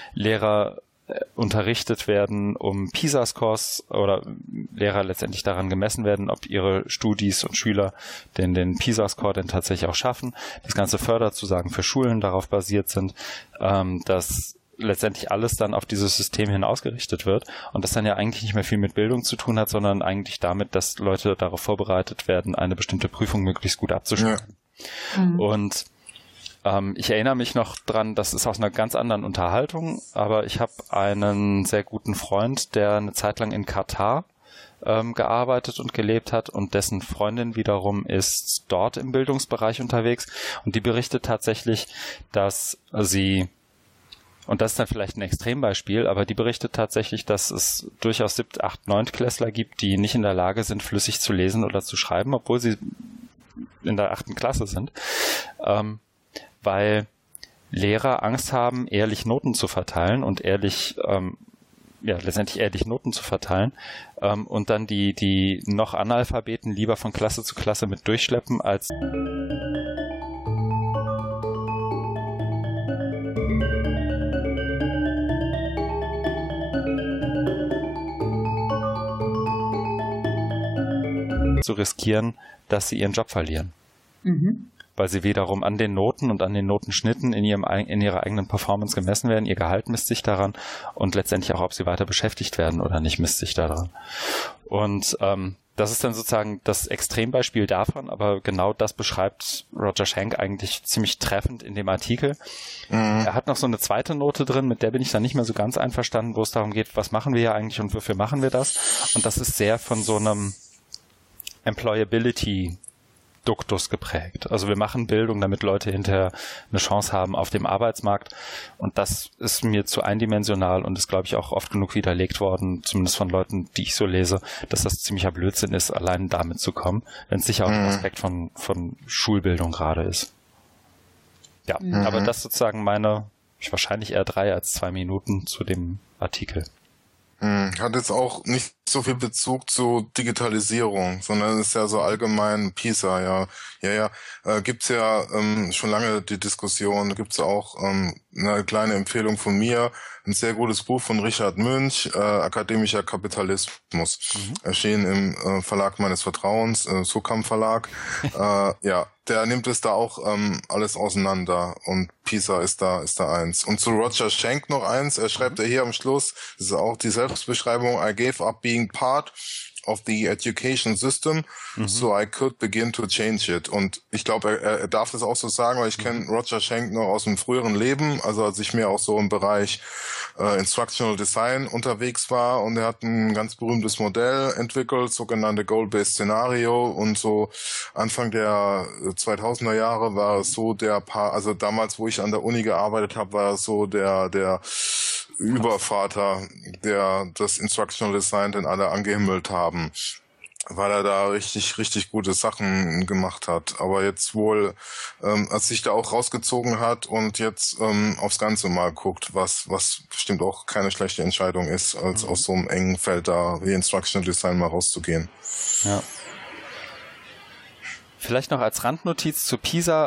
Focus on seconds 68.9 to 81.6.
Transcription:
Already playing: D3 E3 E4
68.90 E5
69.02 C#4 D4 C#5, kendang slap, kendang low
69.14 A4
69.26 D5, kendang slap
69.38 C#5, kendang slap
69.50 D3 D4 D5, kendang low
69.62 C#5, kendang slap
69.75 D5, kendang high
69.86 C#5
69.97 D4 E4 E5, kendang slap, kendang high
70.11 G#5
70.22 A5, kendang slap
70.34 G#5, kendang slap
70.46 A2 A3 A4 A5, kendang high
70.58 G#5, kendang slap
70.71 A5, kendang slap, kendang low
70.82 G#5
70.94 D4 C#5 C#6, kendang slap, kendang low
71.07 D6
71.18 A5, kendang slap, kendang high
71.31 C#6, kendang slap
71.43 A3 A4 A5, kendang low
71.55 C#6, kendang slap
71.67 A5, kendang high
71.80 C#6
71.91 D4 G#4 G#5, kendang slap, kendang high
72.04 A5
72.16 E5, kendang slap, kendang high
72.27 G#5, kendang slap
72.39 A2 E3 E4 E5, kendang high
72.52 G#5, kendang slap
72.64 D5, kendang slap, kendang low
72.76 E5, kendang slap
72.88 C#4 D4 C#5, kendang slap, kendang low
73.00 D5
73.12 A4, kendang slap
73.24 C#5, kendang slap
73.36 A3 A4, kendang low
73.42 C#2
73.49 G#4, kendang slap
73.60 C#5, kendang high
73.73 A4
73.84 D4 D5, kendang slap, kendang high
73.97 E5
74.09 C#5, kendang slap
74.21 D5, kendang slap
74.33 C#3 C#4 C#5, kendang high
74.45 A4, kendang slap
74.57 C#5, kendang slap, kendang low
74.69 A4
74.80 D4 D5, kendang slap, kendang low
74.93 C#5
75.05 E5, kendang slap, kendang high
75.17 D5, kendang slap
75.29 E3 E4 E5, kendang low
75.41 D5, kendang slap
75.53 E5, kendang high
75.65 D5
75.77 D4 G#4 G#5, kendang slap, kendang high
75.89 A5
76.02 E5, kendang slap, kendang high
76.13 G#5, kendang slap
76.24 D3 E3 E4 E5, kendang high
76.37 G#5, kendang slap
76.50 D5, kendang slap, kendang low
76.61 E5
76.73 C#4 D4 C#5, kendang slap, kendang low
76.87 A4
76.98 D5, kendang slap
77.10 C#5, kendang slap
77.21 D3 D4 D5, kendang low
77.35 C#5, kendang slap
77.47 D5, kendang high
77.59 C#5
77.70 E4 E5, kendang slap, kendang high
77.84 G#5
77.96 A5, kendang slap
78.08 G#5, kendang slap
78.20 A2 A3 A4 A5, kendang high
78.33 G#5, kendang slap
78.45 A5, kendang slap, kendang low
78.57 G#5
78.70 D4 C#5 C#6, kendang slap, kendang low
78.83 D6
78.96 A5, kendang slap, kendang high
79.08 C#6, kendang slap
79.20 A3 A4 A5, kendang low
79.34 C#6, kendang slap
79.46 A5, kendang high
79.60 C#6
79.72 D4 G#4 G#5, kendang slap, kendang high
79.85 A5
79.99 E5, kendang slap, kendang high
80.11 G#5, kendang slap
80.24 A2 E3 E4 E5, kendang high
80.37 G#5, kendang slap
80.50 D5, kendang slap, kendang low
80.64 E5, kendang slap
80.76 C#4 D4 C#5, kendang slap, kendang low
80.91 D5
81.04 A4, kendang slap
81.17 C#5, kendang slap
81.30 C#4 C#5, kendang high
81.36 C#2
81.45 A4
81.57 G#4, kendang slap, kendang high

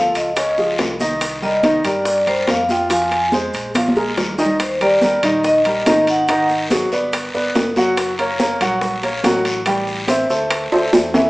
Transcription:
Already playing: F3 F4 A4 F5
0.15 C#2 D#5, high conga, high timbale, short guiro, maracas
0.36 C#3 C#4 C#5, high bongo, high conga, high timbale, long guiro, maracas
0.57 F3 F4 G#4, high bongo, high conga, maracas
0.79 C2, high bongo, low bongo, high conga, high timbale, low timbale, short guiro, maracas
1.00 D#3 D#4 D#5, high bongo, high conga, short guiro, maracas
1.21 high bongo, high conga, high timbale, long guiro, maracas
1.42 G3 G4 A#4 D#5, high conga, maracas
1.63 D#3 D#4 D#5, high bongo, high conga, high timbale, short guiro, maracas
1.84 G2 G3 G4 A#4 D5, high conga, high timbale, short guiro, maracas
2.05 high bongo, high conga, long guiro, maracas
2.26 G3 G4 A#4 C5, high conga, high timbale, maracas
2.47 F2 F5, high bongo, low bongo, high conga, high timbale, low timbale, short guiro, maracas
2.69 F3 F4 F5 G5, high conga, short guiro, maracas
2.90 F3 F4 F5 G#5, high bongo, high conga, high timbale, long guiro, maracas
3.11 high bongo, high conga, high timbale, maracas
3.32 G#3 G#4 C5, high bongo, high conga, short guiro, maracas
3.53 A#1, high conga, high timbale, short guiro, maracas
3.75 F3 F4 F5, high bongo, high conga, high timbale, long guiro, maracas
3.88 high conga
3.96 G#3 G#4 A#4, high bongo, maracas
4.17 D#2, high bongo, low bongo, low conga, high timbale, short guiro, maracas
4.31 low conga
4.38 D#3 D#4 D#5, high bongo, high timbale, short guiro, maracas
4.46 low conga
4.59 C5, high bongo, high conga, high timbale, long guiro, maracas
4.81 G3 G4 A#4 D5, high bongo, high conga, high timbale, maracas
5.01 G3 G4 A#4, high bongo, high conga, low timbale, short guiro, maracas
5.23 A#1 D#3 D#4 D#5, high bongo, high conga, low conga, high timbale, short guiro, maracas
5.44 D#5, high bongo, high conga, long guiro, maracas
5.65 G3 G4 A#4, high bongo, high conga, high timbale, maracas
5.86 G#1 D#3 D#4 D#5, high bongo, low bongo, high conga, high timbale, low timbale, short guiro, maracas
6.07 F#5, high conga, high timbale, short guiro, maracas
6.28 D#3 D#4 D#5, high bongo, high conga, high timbale, long guiro, maracas
6.49 high bongo, high conga, maracas
6.70 F#3 F#4 G#4, high bongo, high conga, high timbale, low timbale, short guiro, maracas
6.91 G1 B3 B4 D5, high bongo, high conga, short guiro, maracas
7.13 high bongo, high conga, high timbale, long guiro, maracas
7.34 G1 B3 B4 D5, high bongo, high conga, maracas
7.55 F#1, high bongo, low bongo, high conga, high timbale, low timbale, short guiro, maracas
7.76 F#3 F#4 F#5, high conga, short guiro, maracas
7.97 high bongo, high conga, high timbale, long guiro, maracas
8.18 A#3 A#4 C#5, high bongo, high conga, high timbale, maracas
8.40 A#3 A#4 C#5, high bongo, high conga, low timbale, short guiro, maracas
8.60 A#1 F#3 F#4 F#5, high bongo, high conga, low conga, high timbale, short guiro, maracas
8.81 high bongo, high conga, low conga, long guiro, maracas
9.03 A#3 A#4 C#5, high bongo, high conga, high timbale, maracas
9.23 A1 F#3 F#4 F#5, high bongo, low bongo, high conga, high timbale, low timbale, short guiro, maracas
9.45 high conga, high timbale, short guiro, maracas
9.66 G3 G4 G5, high bongo, high conga, high timbale, long guiro, maracas
9.87 high bongo, high conga, maracas
10.08 C4 C5 E5, high bongo, high conga, high timbale, low timbale, short guiro, maracas
10.30 D2 A3 A4 C5, high bongo, high conga, short guiro, maracas
10.51 high bongo, high conga, high timbale, long guiro, maracas
10.72 D2 A3 A4 C5, high bongo, high conga, high timbale, maracas
10.93 E2, high bongo, low bongo, high conga, high timbale, short guiro, maracas
11.14 E3 E4 E5, high conga, low timbale, short guiro, maracas

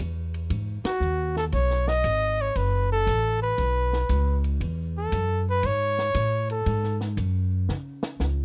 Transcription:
0.00 E2
0.34 ride
0.50 G#2, kick, ride
0.84 F#4, muted upright bass stroke, snare, ride
1.00 D#2, hi-hat pedal
1.36 A4, snare
1.52 B1 C#5, kick, ride
1.70 snare
1.88 D#5, snare
2.04 G#1, kick, hi-hat pedal, ride
2.41 C#5
2.55 F#1 B4, kick, ride
2.92 A4
3.07 A1, kick, hi-hat pedal, ride
3.42 B4
3.58 B1, kick, ride
3.93 snare
4.09 C#2, kick, hi-hat pedal, ride
4.44 ride
4.60 E2, kick, ride
4.97 A4
5.12 F#2, kick, hi-hat pedal, ride
5.50 B4
5.63 G#2 C#5, kick, ride
5.99 snare
6.14 A2, kick, hi-hat pedal, ride
6.50 A4, ride
6.66 G#2, kick, ride
6.84 snare
7.01 snare
7.17 F#2, kick, hi-hat pedal, ride
7.69 C#3, snare
8.03 snare
8.20 C#2, snare, hi-hat pedal

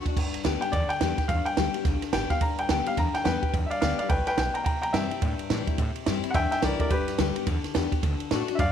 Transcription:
0.06 D4 F#4, muted upright bass stroke, kick, ride
0.16 G1 G2, kick, crash
0.34 B1, ride
0.44 D2 D3 G3 B3 G4, snare, ride
0.61 B3 G4 G5, muted upright bass stroke, ride
0.72 E2 D3 D5, kick, ride
0.89 G5, muted upright bass stroke, ride
1.01 E2 D3 G3 B3 G4, snare, ride
1.18 B3 G4, muted upright bass stroke, kick, snare, ride
1.28 E2 G2 F5, kick, ride
1.45 G5, muted upright bass stroke, ride
1.57 D2 D3 G3 B3 G4, snare, ride
1.74 B3 G4, muted upright bass stroke, ride
1.85 B1 D3, kick, snare, ride
2.02 muted upright bass stroke, snare, ride
2.12 G1 D3 G3 B3 G4 G5, snare, ride
2.30 B3 G4 F5, muted upright bass stroke, kick, snare, ride
2.41 G1 G2 A#5, kick, ride
2.58 B1 G5, ride
2.69 D2 D3 G3 B3 G4 G5, snare, ride
2.86 B3 G4 F5, muted upright bass stroke, ride
2.97 E2 D3 A#5, kick, snare, ride
3.14 G5, muted upright bass stroke, snare, ride
3.24 E2 D3 G3 B3 G4 B4 G5, snare, ride
3.42 B3 G4, muted upright bass stroke, kick, ride
3.53 E2 G2, kick, ride
3.66 D5 E5
3.70 F5, muted upright bass stroke, ride
3.81 D2 D3 G3 B3 G4 D5 F5, snare, ride
3.98 B3 G4 D5 F5, muted upright bass stroke, ride
4.09 B1 A2 B4 G5, kick, ride
4.27 B4 G5, muted upright bass stroke, snare, ride
4.37 B1 B2 B4 G5, snare, ride
4.54 G5 A#5, muted upright bass stroke, ride
4.64 C2 C3 G5 A#5, kick, ride
4.82 E2 G5 A#5, ride
4.93 G2 E3 G3 C4 E4 E5 G5, snare, ride
5.11 C4 E4, muted upright bass stroke, ride
5.22 G2 A2, kick, ride
5.39 muted upright bass stroke, ride
5.50 A2 E3 G3 C4 E4, snare, ride
5.67 C4 E4, muted upright bass stroke, kick, ride
5.78 A2 C3, kick, ride
5.96 muted upright bass stroke, ride
6.06 G2 E3 G3 C4 E4, snare, ride
6.24 C4 E4, muted upright bass stroke, ride
6.30 G2 F#5
6.34 E2 E5 G5, kick, snare, ride
6.51 E5 G5, muted upright bass stroke, snare, ride
6.62 C2 E3 G3 C4 E4 A#4 D5, snare, ride
6.79 C4 E4 A#4 D5, muted upright bass stroke, kick, ride
6.90 G1 G2 G4 B4, kick, ride
7.08 B1, snare, ride
7.18 D2 D3 G3 B3 G4, snare, ride
7.36 B3 G4, muted upright bass stroke, ride
7.47 E2 D3, kick, ride
7.64 muted upright bass stroke, snare, ride
7.74 E2 D3 G3 B3 G4, snare, ride
7.92 B3 G4, muted upright bass stroke, kick, ride
8.03 D2 D3, kick, ride
8.20 muted upright bass stroke, ride
8.31 A2 D3 A3 D4 F#4, snare, ride
8.48 D4 F#4, muted upright bass stroke, ride
8.55 E5, kick, ride
8.59 F#2 A2 D5 F5

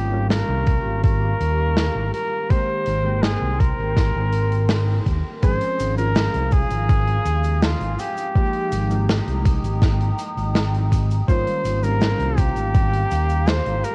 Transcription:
Already playing: G#1 D#3 G3 A#3 C#4 F4 G4 F5 C#6
0.10 D#3 G3 A#3 C#4 F4
0.30 A#4, snare, closed hi-hat
0.48 C2
0.66 kick, closed hi-hat
0.85 G#1
1.03 A#4, kick, closed hi-hat
1.40 D#2, closed hi-hat
1.77 snare, closed hi-hat
1.95 G#1
2.13 A#4, closed hi-hat
2.49 D#3 G#3 A#3 C4 G4 A#4 C5 G5 C6, kick, closed hi-hat
2.86 G#1, closed hi-hat
3.03 D#3 G#3 A#3 C4 G5
3.23 G#4, snare, closed hi-hat
3.42 C2
3.59 A#4, kick, closed hi-hat
3.78 G#1
3.96 kick, snare, closed hi-hat
4.15 G#1
4.32 closed hi-hat
4.52 closed hi-hat
4.69 snare, closed hi-hat
5.06 D#2, kick, closed hi-hat
5.42 G#1 F3 G#3 C4 C#4 G#4 C5 F5, kick, closed hi-hat, cabasa
5.61 closed hi-hat
5.79 G#1, closed hi-hat, cabasa
5.96 F3 G#3 C4 C#4 F4 A#4, closed hi-hat, cabasa
6.16 snare, closed hi-hat, cabasa
6.34 C2, closed hi-hat
6.52 G#4, kick, closed hi-hat, cabasa
6.70 G#1, closed hi-hat, cabasa
6.89 kick, closed hi-hat, cabasa
7.07 closed hi-hat
7.25 D#2, closed hi-hat, cabasa
7.44 closed hi-hat, cabasa
7.62 F4, snare, closed hi-hat, cabasa
7.80 G#1, closed hi-hat
7.99 G4, closed hi-hat, cabasa
8.17 closed hi-hat, cabasa
8.35 F3 G#3 A#3 D#4 G4 G5 A#5 D#6, kick, closed hi-hat, cabasa
8.53 closed hi-hat
8.72 G#1, closed hi-hat, cabasa
8.89 F3 G#3 A#3 D#4 G4, closed hi-hat, cabasa
9.09 snare, closed hi-hat, cabasa
9.27 C2, closed hi-hat
9.45 kick, closed hi-hat, cabasa
9.63 G#1, closed hi-hat, cabasa
9.81 kick, snare, closed hi-hat, cabasa
10.00 closed hi-hat
10.18 closed hi-hat, cabasa
10.37 G#1, closed hi-hat, cabasa
10.55 snare, closed hi-hat, cabasa
10.74 closed hi-hat
10.92 kick, closed hi-hat, cabasa
11.10 closed hi-hat, cabasa
11.28 G#1 D#3 G3 A#3 C#4 F4 G4 C5 F5 A#5, kick, closed hi-hat, cabasa
11.47 closed hi-hat
11.65 G#1, closed hi-hat, cabasa
11.82 D#3 G3 A#3 C#4 F4 A#4, closed hi-hat, cabasa
12.01 snare, closed hi-hat, cabasa
12.19 C2, closed hi-hat
12.38 G4, kick, closed hi-hat, cabasa
12.56 G#1, closed hi-hat, cabasa
12.74 kick, closed hi-hat, cabasa
12.93 closed hi-hat
13.11 D#2, closed hi-hat, cabasa
13.29 closed hi-hat, cabasa
13.46 C5, snare, closed hi-hat, cabasa
13.65 G#1, closed hi-hat
13.84 A#4, closed hi-hat, cabasa

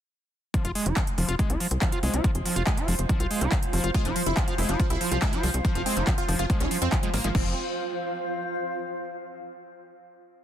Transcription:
0.54 F3 F4, kick, closed hi-hat
0.65 F1 F4, closed hi-hat
0.75 G#3, open hi-hat
0.86 F1 F4 C5, closed hi-hat
0.97 F3, kick, clap, closed hi-hat
1.07 closed hi-hat
1.18 F1 F3, open hi-hat
1.27 F1 F4 F5, closed hi-hat
1.39 G#3, kick, closed hi-hat
1.50 C2 F4, closed hi-hat
1.60 F3, open hi-hat
1.71 C2, closed hi-hat
1.82 F3, kick, clap, closed hi-hat
1.92 F4, closed hi-hat
2.03 C2 G#3, open hi-hat
2.14 C2 F4, closed hi-hat
2.24 F3, kick, closed hi-hat
2.35 F1, closed hi-hat
2.46 F3, open hi-hat
2.56 F1 F4, closed hi-hat
2.67 G#3, kick, clap, closed hi-hat
2.77 F4, closed hi-hat
2.88 F1 F3, open hi-hat
2.99 F1, closed hi-hat
3.09 F3, kick, closed hi-hat
3.20 C2 F4, closed hi-hat
3.31 G#3, open hi-hat
3.41 C2 F4, closed hi-hat
3.52 F3, kick, clap, closed hi-hat
3.63 closed hi-hat
3.73 F1 F3, open hi-hat
3.84 F1 F4, closed hi-hat
3.94 G#3 F4, kick, closed hi-hat
4.05 F1 F3 F4, closed hi-hat
4.16 F3, open hi-hat
4.26 F1 E4, closed hi-hat
4.37 F3, kick, clap, closed hi-hat
4.48 F3 F4, closed hi-hat
4.58 F1 G#3 E4, open hi-hat
4.69 F1 F3 F4, closed hi-hat
4.80 F3, kick, closed hi-hat
4.90 C2 E4, closed hi-hat
5.01 F3, open hi-hat
5.11 C2 F3 F4, closed hi-hat
5.22 G#3 E4, kick, clap, closed hi-hat
5.33 F3 F4, closed hi-hat
5.43 C2 F3, open hi-hat
5.54 C2, closed hi-hat
5.65 F3, kick, closed hi-hat
5.75 F1 F3 F4, closed hi-hat
5.86 G#3 C4, open hi-hat
5.97 F1 F3 F4, closed hi-hat
6.07 F3, kick, clap, closed hi-hat
6.18 F4, closed hi-hat
6.29 F1 F3, open hi-hat
6.39 F1 F4, closed hi-hat
6.50 F3 G#3, kick, closed hi-hat
6.60 C2 C#4 F4, closed hi-hat
6.71 F3, open hi-hat
6.82 F2 C4, closed hi-hat
6.92 F3, kick, clap, closed hi-hat
7.03 F3 G#3, closed hi-hat
7.14 G#1 F3 A#3, open hi-hat
7.24 G#1 F3 G#3, closed hi-hat
7.35 F1 F3 C4 F4, kick, crash
7.41 C5
7.48 F5

